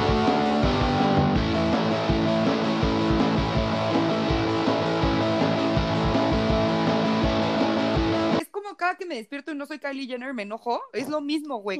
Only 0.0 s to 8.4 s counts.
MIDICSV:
0, 0, Header, 1, 3, 480
1, 0, Start_track
1, 0, Tempo, 366300
1, 1783, Time_signature, 4, 2, 24, 8
1, 11003, End_track
2, 0, Start_track
2, 0, Title_t, "Overdriven electric guitar"
2, 0, Program_c, 0, 29
2, 0, Note_on_c, 0, 50, 100
2, 0, Note_on_c, 0, 57, 98
2, 0, Note_on_c, 0, 62, 105
2, 0, Note_on_c, 0, 66, 116
2, 798, Note_off_c, 0, 50, 0
2, 808, Note_off_c, 0, 57, 0
2, 810, Note_off_c, 0, 62, 0
2, 812, Note_on_c, 0, 43, 98
2, 818, Note_off_c, 0, 66, 0
2, 822, Note_on_c, 0, 50, 104
2, 834, Note_on_c, 0, 55, 103
2, 848, Note_on_c, 0, 59, 104
2, 850, Note_on_c, 0, 62, 100
2, 857, Note_on_c, 0, 67, 108
2, 1759, Note_off_c, 0, 50, 0
2, 1763, Note_off_c, 0, 43, 0
2, 1764, Note_on_c, 0, 45, 99
2, 1772, Note_off_c, 0, 55, 0
2, 1778, Note_on_c, 0, 52, 93
2, 1781, Note_off_c, 0, 59, 0
2, 1782, Note_off_c, 0, 62, 0
2, 1786, Note_off_c, 0, 67, 0
2, 1786, Note_on_c, 0, 57, 102
2, 1802, Note_on_c, 0, 61, 97
2, 1803, Note_on_c, 0, 64, 110
2, 2011, Note_off_c, 0, 64, 0
2, 2016, Note_on_c, 0, 64, 77
2, 2040, Note_off_c, 0, 61, 0
2, 2045, Note_on_c, 0, 61, 71
2, 2052, Note_off_c, 0, 57, 0
2, 2058, Note_on_c, 0, 57, 62
2, 2241, Note_off_c, 0, 52, 0
2, 2246, Note_on_c, 0, 52, 71
2, 2265, Note_off_c, 0, 57, 0
2, 2270, Note_on_c, 0, 57, 72
2, 2278, Note_off_c, 0, 64, 0
2, 2279, Note_off_c, 0, 61, 0
2, 2284, Note_on_c, 0, 61, 80
2, 2284, Note_on_c, 0, 64, 86
2, 2491, Note_off_c, 0, 64, 0
2, 2497, Note_off_c, 0, 61, 0
2, 2497, Note_on_c, 0, 64, 74
2, 2503, Note_on_c, 0, 61, 86
2, 2511, Note_off_c, 0, 57, 0
2, 2516, Note_on_c, 0, 57, 69
2, 2518, Note_off_c, 0, 52, 0
2, 2523, Note_on_c, 0, 52, 73
2, 2526, Note_off_c, 0, 45, 0
2, 2531, Note_on_c, 0, 45, 70
2, 2723, Note_off_c, 0, 52, 0
2, 2729, Note_on_c, 0, 52, 81
2, 2748, Note_off_c, 0, 57, 0
2, 2753, Note_on_c, 0, 57, 81
2, 2767, Note_off_c, 0, 61, 0
2, 2767, Note_off_c, 0, 64, 0
2, 2772, Note_on_c, 0, 61, 79
2, 2772, Note_on_c, 0, 64, 89
2, 2955, Note_off_c, 0, 64, 0
2, 2960, Note_on_c, 0, 64, 78
2, 2979, Note_off_c, 0, 61, 0
2, 2984, Note_on_c, 0, 61, 69
2, 2992, Note_off_c, 0, 57, 0
2, 2998, Note_on_c, 0, 57, 62
2, 3208, Note_off_c, 0, 52, 0
2, 3213, Note_on_c, 0, 52, 77
2, 3221, Note_off_c, 0, 57, 0
2, 3226, Note_on_c, 0, 57, 80
2, 3229, Note_off_c, 0, 61, 0
2, 3234, Note_on_c, 0, 61, 81
2, 3247, Note_off_c, 0, 64, 0
2, 3252, Note_on_c, 0, 64, 84
2, 3453, Note_off_c, 0, 64, 0
2, 3458, Note_off_c, 0, 61, 0
2, 3458, Note_on_c, 0, 64, 79
2, 3464, Note_on_c, 0, 61, 75
2, 3468, Note_off_c, 0, 57, 0
2, 3473, Note_on_c, 0, 57, 79
2, 3478, Note_off_c, 0, 52, 0
2, 3483, Note_on_c, 0, 52, 77
2, 3486, Note_off_c, 0, 45, 0
2, 3491, Note_on_c, 0, 45, 69
2, 3685, Note_off_c, 0, 45, 0
2, 3687, Note_off_c, 0, 52, 0
2, 3690, Note_on_c, 0, 45, 103
2, 3692, Note_on_c, 0, 52, 99
2, 3702, Note_off_c, 0, 57, 0
2, 3707, Note_on_c, 0, 57, 109
2, 3713, Note_off_c, 0, 61, 0
2, 3716, Note_off_c, 0, 64, 0
2, 3718, Note_on_c, 0, 61, 114
2, 3721, Note_on_c, 0, 64, 106
2, 3915, Note_off_c, 0, 64, 0
2, 3920, Note_on_c, 0, 64, 78
2, 3932, Note_off_c, 0, 61, 0
2, 3937, Note_on_c, 0, 61, 66
2, 3947, Note_off_c, 0, 57, 0
2, 3952, Note_on_c, 0, 57, 62
2, 4165, Note_off_c, 0, 52, 0
2, 4170, Note_on_c, 0, 52, 75
2, 4175, Note_off_c, 0, 57, 0
2, 4180, Note_on_c, 0, 57, 82
2, 4185, Note_off_c, 0, 61, 0
2, 4191, Note_on_c, 0, 61, 74
2, 4194, Note_off_c, 0, 64, 0
2, 4200, Note_on_c, 0, 64, 85
2, 4401, Note_off_c, 0, 64, 0
2, 4406, Note_on_c, 0, 64, 87
2, 4424, Note_off_c, 0, 61, 0
2, 4426, Note_off_c, 0, 57, 0
2, 4429, Note_on_c, 0, 61, 84
2, 4432, Note_on_c, 0, 57, 79
2, 4436, Note_off_c, 0, 52, 0
2, 4442, Note_on_c, 0, 52, 74
2, 4443, Note_off_c, 0, 45, 0
2, 4448, Note_on_c, 0, 45, 67
2, 4640, Note_off_c, 0, 52, 0
2, 4645, Note_on_c, 0, 52, 77
2, 4648, Note_off_c, 0, 57, 0
2, 4653, Note_on_c, 0, 57, 81
2, 4661, Note_off_c, 0, 61, 0
2, 4667, Note_on_c, 0, 61, 86
2, 4672, Note_off_c, 0, 64, 0
2, 4677, Note_on_c, 0, 64, 84
2, 4878, Note_off_c, 0, 64, 0
2, 4883, Note_on_c, 0, 64, 74
2, 4894, Note_off_c, 0, 61, 0
2, 4899, Note_on_c, 0, 61, 75
2, 4913, Note_off_c, 0, 57, 0
2, 4919, Note_on_c, 0, 57, 63
2, 5121, Note_off_c, 0, 52, 0
2, 5126, Note_on_c, 0, 52, 80
2, 5128, Note_off_c, 0, 57, 0
2, 5133, Note_on_c, 0, 57, 76
2, 5141, Note_off_c, 0, 61, 0
2, 5146, Note_on_c, 0, 61, 84
2, 5156, Note_off_c, 0, 64, 0
2, 5162, Note_on_c, 0, 64, 87
2, 5360, Note_off_c, 0, 64, 0
2, 5362, Note_off_c, 0, 61, 0
2, 5365, Note_on_c, 0, 64, 83
2, 5367, Note_on_c, 0, 61, 85
2, 5378, Note_off_c, 0, 57, 0
2, 5383, Note_on_c, 0, 57, 81
2, 5391, Note_off_c, 0, 52, 0
2, 5396, Note_on_c, 0, 52, 70
2, 5403, Note_off_c, 0, 45, 0
2, 5408, Note_on_c, 0, 45, 68
2, 5582, Note_off_c, 0, 45, 0
2, 5587, Note_on_c, 0, 45, 93
2, 5591, Note_off_c, 0, 52, 0
2, 5596, Note_on_c, 0, 52, 99
2, 5602, Note_off_c, 0, 57, 0
2, 5608, Note_on_c, 0, 57, 94
2, 5619, Note_off_c, 0, 61, 0
2, 5619, Note_off_c, 0, 64, 0
2, 5624, Note_on_c, 0, 64, 105
2, 5625, Note_on_c, 0, 61, 96
2, 5842, Note_off_c, 0, 64, 0
2, 5847, Note_on_c, 0, 64, 72
2, 5859, Note_off_c, 0, 61, 0
2, 5864, Note_on_c, 0, 61, 64
2, 5876, Note_off_c, 0, 57, 0
2, 5881, Note_on_c, 0, 57, 61
2, 6064, Note_off_c, 0, 52, 0
2, 6070, Note_on_c, 0, 52, 78
2, 6081, Note_off_c, 0, 57, 0
2, 6086, Note_on_c, 0, 57, 83
2, 6099, Note_off_c, 0, 61, 0
2, 6104, Note_on_c, 0, 61, 89
2, 6111, Note_off_c, 0, 64, 0
2, 6116, Note_on_c, 0, 64, 84
2, 6318, Note_off_c, 0, 64, 0
2, 6320, Note_off_c, 0, 61, 0
2, 6323, Note_on_c, 0, 64, 82
2, 6325, Note_on_c, 0, 61, 83
2, 6339, Note_off_c, 0, 57, 0
2, 6345, Note_off_c, 0, 52, 0
2, 6345, Note_on_c, 0, 57, 71
2, 6350, Note_on_c, 0, 52, 74
2, 6355, Note_off_c, 0, 45, 0
2, 6360, Note_on_c, 0, 45, 70
2, 6573, Note_off_c, 0, 52, 0
2, 6578, Note_on_c, 0, 52, 82
2, 6579, Note_off_c, 0, 57, 0
2, 6585, Note_on_c, 0, 57, 76
2, 6590, Note_off_c, 0, 61, 0
2, 6595, Note_on_c, 0, 61, 90
2, 6610, Note_off_c, 0, 64, 0
2, 6615, Note_on_c, 0, 64, 91
2, 6818, Note_off_c, 0, 64, 0
2, 6824, Note_on_c, 0, 64, 76
2, 6839, Note_off_c, 0, 61, 0
2, 6844, Note_on_c, 0, 61, 64
2, 6859, Note_off_c, 0, 57, 0
2, 6864, Note_on_c, 0, 57, 61
2, 7060, Note_off_c, 0, 52, 0
2, 7065, Note_on_c, 0, 52, 78
2, 7082, Note_off_c, 0, 57, 0
2, 7085, Note_off_c, 0, 61, 0
2, 7088, Note_on_c, 0, 57, 72
2, 7090, Note_on_c, 0, 61, 85
2, 7097, Note_off_c, 0, 64, 0
2, 7102, Note_on_c, 0, 64, 86
2, 7283, Note_off_c, 0, 64, 0
2, 7288, Note_on_c, 0, 64, 83
2, 7299, Note_off_c, 0, 61, 0
2, 7305, Note_on_c, 0, 61, 78
2, 7313, Note_off_c, 0, 52, 0
2, 7314, Note_off_c, 0, 57, 0
2, 7318, Note_off_c, 0, 45, 0
2, 7318, Note_on_c, 0, 52, 80
2, 7319, Note_on_c, 0, 57, 77
2, 7323, Note_on_c, 0, 45, 69
2, 7555, Note_off_c, 0, 45, 0
2, 7556, Note_off_c, 0, 52, 0
2, 7560, Note_on_c, 0, 45, 88
2, 7561, Note_on_c, 0, 52, 104
2, 7569, Note_off_c, 0, 57, 0
2, 7574, Note_on_c, 0, 57, 103
2, 7579, Note_off_c, 0, 61, 0
2, 7584, Note_on_c, 0, 61, 97
2, 7587, Note_off_c, 0, 64, 0
2, 7593, Note_on_c, 0, 64, 109
2, 7789, Note_off_c, 0, 64, 0
2, 7795, Note_on_c, 0, 64, 67
2, 7814, Note_off_c, 0, 61, 0
2, 7819, Note_on_c, 0, 61, 74
2, 7830, Note_off_c, 0, 57, 0
2, 7835, Note_on_c, 0, 57, 57
2, 8023, Note_off_c, 0, 52, 0
2, 8028, Note_on_c, 0, 52, 73
2, 8039, Note_off_c, 0, 57, 0
2, 8044, Note_on_c, 0, 57, 77
2, 8047, Note_off_c, 0, 61, 0
2, 8052, Note_on_c, 0, 61, 81
2, 8061, Note_off_c, 0, 64, 0
2, 8067, Note_on_c, 0, 64, 89
2, 8274, Note_off_c, 0, 64, 0
2, 8280, Note_on_c, 0, 64, 88
2, 8286, Note_off_c, 0, 61, 0
2, 8291, Note_on_c, 0, 61, 71
2, 8297, Note_off_c, 0, 57, 0
2, 8300, Note_off_c, 0, 52, 0
2, 8302, Note_on_c, 0, 57, 76
2, 8305, Note_on_c, 0, 52, 75
2, 8308, Note_off_c, 0, 45, 0
2, 8313, Note_on_c, 0, 45, 67
2, 8508, Note_off_c, 0, 52, 0
2, 8514, Note_on_c, 0, 52, 74
2, 8521, Note_off_c, 0, 57, 0
2, 8527, Note_off_c, 0, 61, 0
2, 8527, Note_on_c, 0, 57, 80
2, 8532, Note_on_c, 0, 61, 76
2, 8543, Note_off_c, 0, 64, 0
2, 8549, Note_on_c, 0, 64, 89
2, 8752, Note_off_c, 0, 64, 0
2, 8757, Note_on_c, 0, 64, 73
2, 8783, Note_off_c, 0, 61, 0
2, 8788, Note_on_c, 0, 61, 72
2, 8796, Note_off_c, 0, 57, 0
2, 8801, Note_on_c, 0, 57, 58
2, 8994, Note_off_c, 0, 52, 0
2, 8997, Note_off_c, 0, 57, 0
2, 9000, Note_on_c, 0, 52, 79
2, 9003, Note_on_c, 0, 57, 84
2, 9015, Note_off_c, 0, 61, 0
2, 9021, Note_on_c, 0, 61, 84
2, 9025, Note_off_c, 0, 64, 0
2, 9030, Note_on_c, 0, 64, 80
2, 9226, Note_off_c, 0, 64, 0
2, 9232, Note_on_c, 0, 64, 87
2, 9234, Note_off_c, 0, 61, 0
2, 9239, Note_on_c, 0, 61, 85
2, 9242, Note_off_c, 0, 57, 0
2, 9247, Note_on_c, 0, 57, 70
2, 9253, Note_off_c, 0, 52, 0
2, 9258, Note_on_c, 0, 52, 74
2, 9267, Note_off_c, 0, 45, 0
2, 9272, Note_on_c, 0, 45, 69
2, 9449, Note_off_c, 0, 45, 0
2, 9455, Note_on_c, 0, 45, 95
2, 9456, Note_off_c, 0, 52, 0
2, 9461, Note_on_c, 0, 52, 101
2, 9478, Note_off_c, 0, 57, 0
2, 9478, Note_off_c, 0, 61, 0
2, 9483, Note_on_c, 0, 57, 90
2, 9483, Note_on_c, 0, 61, 99
2, 9493, Note_off_c, 0, 64, 0
2, 9499, Note_on_c, 0, 64, 103
2, 9681, Note_off_c, 0, 64, 0
2, 9686, Note_on_c, 0, 64, 68
2, 9697, Note_off_c, 0, 61, 0
2, 9702, Note_on_c, 0, 61, 68
2, 9720, Note_off_c, 0, 57, 0
2, 9725, Note_on_c, 0, 57, 66
2, 9921, Note_off_c, 0, 52, 0
2, 9926, Note_on_c, 0, 52, 76
2, 9933, Note_off_c, 0, 57, 0
2, 9938, Note_on_c, 0, 57, 76
2, 9948, Note_off_c, 0, 61, 0
2, 9954, Note_on_c, 0, 61, 88
2, 9957, Note_off_c, 0, 64, 0
2, 9962, Note_on_c, 0, 64, 81
2, 10174, Note_off_c, 0, 64, 0
2, 10179, Note_on_c, 0, 64, 78
2, 10189, Note_off_c, 0, 61, 0
2, 10194, Note_on_c, 0, 61, 76
2, 10195, Note_off_c, 0, 57, 0
2, 10200, Note_on_c, 0, 57, 82
2, 10208, Note_off_c, 0, 52, 0
2, 10213, Note_on_c, 0, 52, 69
2, 10216, Note_off_c, 0, 45, 0
2, 10222, Note_on_c, 0, 45, 70
2, 10406, Note_off_c, 0, 52, 0
2, 10412, Note_on_c, 0, 52, 71
2, 10415, Note_off_c, 0, 57, 0
2, 10421, Note_on_c, 0, 57, 79
2, 10436, Note_off_c, 0, 61, 0
2, 10441, Note_on_c, 0, 61, 81
2, 10442, Note_off_c, 0, 64, 0
2, 10447, Note_on_c, 0, 64, 82
2, 10635, Note_off_c, 0, 64, 0
2, 10640, Note_on_c, 0, 64, 73
2, 10646, Note_off_c, 0, 61, 0
2, 10651, Note_on_c, 0, 61, 65
2, 10672, Note_off_c, 0, 57, 0
2, 10677, Note_on_c, 0, 57, 59
2, 10878, Note_off_c, 0, 52, 0
2, 10883, Note_on_c, 0, 52, 71
2, 10894, Note_off_c, 0, 57, 0
2, 10899, Note_on_c, 0, 57, 80
2, 10906, Note_off_c, 0, 61, 0
2, 10911, Note_on_c, 0, 61, 82
2, 10917, Note_off_c, 0, 64, 0
2, 10922, Note_on_c, 0, 64, 91
2, 11003, Note_off_c, 0, 45, 0
2, 11003, Note_off_c, 0, 52, 0
2, 11003, Note_off_c, 0, 57, 0
2, 11003, Note_off_c, 0, 61, 0
2, 11003, Note_off_c, 0, 64, 0
2, 11003, End_track
3, 0, Start_track
3, 0, Title_t, "Drums"
3, 10, Note_on_c, 9, 38, 33
3, 113, Note_on_c, 9, 36, 87
3, 124, Note_on_c, 9, 46, 74
3, 141, Note_off_c, 9, 38, 0
3, 244, Note_off_c, 9, 36, 0
3, 255, Note_off_c, 9, 46, 0
3, 349, Note_on_c, 9, 46, 90
3, 361, Note_on_c, 9, 38, 119
3, 481, Note_off_c, 9, 46, 0
3, 492, Note_off_c, 9, 38, 0
3, 594, Note_on_c, 9, 46, 69
3, 725, Note_off_c, 9, 46, 0
3, 821, Note_on_c, 9, 46, 89
3, 827, Note_on_c, 9, 36, 119
3, 952, Note_off_c, 9, 46, 0
3, 958, Note_off_c, 9, 36, 0
3, 962, Note_on_c, 9, 38, 33
3, 1060, Note_on_c, 9, 46, 61
3, 1062, Note_on_c, 9, 36, 84
3, 1093, Note_off_c, 9, 38, 0
3, 1191, Note_off_c, 9, 46, 0
3, 1194, Note_off_c, 9, 36, 0
3, 1314, Note_on_c, 9, 38, 69
3, 1445, Note_off_c, 9, 38, 0
3, 1532, Note_on_c, 9, 43, 96
3, 1663, Note_off_c, 9, 43, 0
3, 1771, Note_on_c, 9, 46, 76
3, 1776, Note_on_c, 9, 36, 109
3, 1902, Note_off_c, 9, 46, 0
3, 1907, Note_off_c, 9, 36, 0
3, 2011, Note_on_c, 9, 46, 59
3, 2142, Note_off_c, 9, 46, 0
3, 2251, Note_on_c, 9, 46, 78
3, 2263, Note_on_c, 9, 38, 116
3, 2382, Note_off_c, 9, 46, 0
3, 2394, Note_off_c, 9, 38, 0
3, 2499, Note_on_c, 9, 46, 60
3, 2630, Note_off_c, 9, 46, 0
3, 2740, Note_on_c, 9, 36, 114
3, 2741, Note_on_c, 9, 46, 81
3, 2871, Note_off_c, 9, 36, 0
3, 2873, Note_off_c, 9, 46, 0
3, 2985, Note_on_c, 9, 46, 58
3, 3116, Note_off_c, 9, 46, 0
3, 3222, Note_on_c, 9, 46, 84
3, 3233, Note_on_c, 9, 38, 100
3, 3353, Note_off_c, 9, 46, 0
3, 3364, Note_off_c, 9, 38, 0
3, 3463, Note_on_c, 9, 46, 61
3, 3594, Note_off_c, 9, 46, 0
3, 3703, Note_on_c, 9, 46, 80
3, 3704, Note_on_c, 9, 36, 109
3, 3834, Note_off_c, 9, 46, 0
3, 3835, Note_off_c, 9, 36, 0
3, 3943, Note_on_c, 9, 46, 64
3, 4065, Note_on_c, 9, 36, 82
3, 4074, Note_off_c, 9, 46, 0
3, 4183, Note_on_c, 9, 46, 89
3, 4194, Note_on_c, 9, 38, 115
3, 4196, Note_off_c, 9, 36, 0
3, 4314, Note_off_c, 9, 46, 0
3, 4325, Note_off_c, 9, 38, 0
3, 4427, Note_on_c, 9, 46, 60
3, 4429, Note_on_c, 9, 36, 79
3, 4558, Note_off_c, 9, 46, 0
3, 4560, Note_off_c, 9, 36, 0
3, 4666, Note_on_c, 9, 46, 81
3, 4669, Note_on_c, 9, 36, 113
3, 4797, Note_off_c, 9, 46, 0
3, 4800, Note_off_c, 9, 36, 0
3, 4916, Note_on_c, 9, 46, 56
3, 5048, Note_off_c, 9, 46, 0
3, 5162, Note_on_c, 9, 46, 72
3, 5174, Note_on_c, 9, 38, 106
3, 5293, Note_off_c, 9, 46, 0
3, 5305, Note_off_c, 9, 38, 0
3, 5402, Note_on_c, 9, 46, 57
3, 5533, Note_off_c, 9, 46, 0
3, 5635, Note_on_c, 9, 46, 72
3, 5636, Note_on_c, 9, 36, 109
3, 5766, Note_off_c, 9, 46, 0
3, 5767, Note_off_c, 9, 36, 0
3, 5883, Note_on_c, 9, 46, 57
3, 6014, Note_off_c, 9, 46, 0
3, 6110, Note_on_c, 9, 46, 76
3, 6122, Note_on_c, 9, 38, 114
3, 6241, Note_off_c, 9, 46, 0
3, 6253, Note_off_c, 9, 38, 0
3, 6364, Note_on_c, 9, 46, 62
3, 6496, Note_off_c, 9, 46, 0
3, 6588, Note_on_c, 9, 46, 81
3, 6593, Note_on_c, 9, 36, 116
3, 6719, Note_off_c, 9, 46, 0
3, 6724, Note_off_c, 9, 36, 0
3, 6834, Note_on_c, 9, 46, 57
3, 6965, Note_off_c, 9, 46, 0
3, 7080, Note_on_c, 9, 46, 75
3, 7092, Note_on_c, 9, 38, 110
3, 7211, Note_off_c, 9, 46, 0
3, 7223, Note_off_c, 9, 38, 0
3, 7318, Note_on_c, 9, 46, 61
3, 7449, Note_off_c, 9, 46, 0
3, 7555, Note_on_c, 9, 46, 76
3, 7556, Note_on_c, 9, 36, 114
3, 7686, Note_off_c, 9, 46, 0
3, 7687, Note_off_c, 9, 36, 0
3, 7799, Note_on_c, 9, 46, 63
3, 7919, Note_on_c, 9, 36, 79
3, 7930, Note_off_c, 9, 46, 0
3, 8043, Note_on_c, 9, 46, 86
3, 8050, Note_off_c, 9, 36, 0
3, 8055, Note_on_c, 9, 38, 112
3, 8174, Note_off_c, 9, 46, 0
3, 8186, Note_off_c, 9, 38, 0
3, 8277, Note_on_c, 9, 36, 79
3, 8288, Note_on_c, 9, 46, 61
3, 8408, Note_off_c, 9, 36, 0
3, 8419, Note_off_c, 9, 46, 0
3, 8509, Note_on_c, 9, 46, 82
3, 8514, Note_on_c, 9, 36, 113
3, 8640, Note_off_c, 9, 46, 0
3, 8645, Note_off_c, 9, 36, 0
3, 8756, Note_on_c, 9, 46, 54
3, 8887, Note_off_c, 9, 46, 0
3, 8995, Note_on_c, 9, 46, 76
3, 9007, Note_on_c, 9, 38, 104
3, 9126, Note_off_c, 9, 46, 0
3, 9138, Note_off_c, 9, 38, 0
3, 9245, Note_on_c, 9, 46, 60
3, 9376, Note_off_c, 9, 46, 0
3, 9479, Note_on_c, 9, 36, 105
3, 9488, Note_on_c, 9, 49, 90
3, 9610, Note_off_c, 9, 36, 0
3, 9619, Note_off_c, 9, 49, 0
3, 9722, Note_on_c, 9, 46, 57
3, 9853, Note_off_c, 9, 46, 0
3, 9960, Note_on_c, 9, 46, 79
3, 9972, Note_on_c, 9, 38, 116
3, 10091, Note_off_c, 9, 46, 0
3, 10103, Note_off_c, 9, 38, 0
3, 10204, Note_on_c, 9, 46, 59
3, 10335, Note_off_c, 9, 46, 0
3, 10433, Note_on_c, 9, 36, 117
3, 10442, Note_on_c, 9, 46, 77
3, 10564, Note_off_c, 9, 36, 0
3, 10573, Note_off_c, 9, 46, 0
3, 10674, Note_on_c, 9, 46, 56
3, 10805, Note_off_c, 9, 46, 0
3, 10906, Note_on_c, 9, 46, 72
3, 10918, Note_on_c, 9, 38, 106
3, 11003, Note_off_c, 9, 38, 0
3, 11003, Note_off_c, 9, 46, 0
3, 11003, End_track
0, 0, End_of_file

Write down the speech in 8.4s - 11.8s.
Es como cada que me despierto y no soy Kylie Jenner, me enojo. Es lo mismo, güey.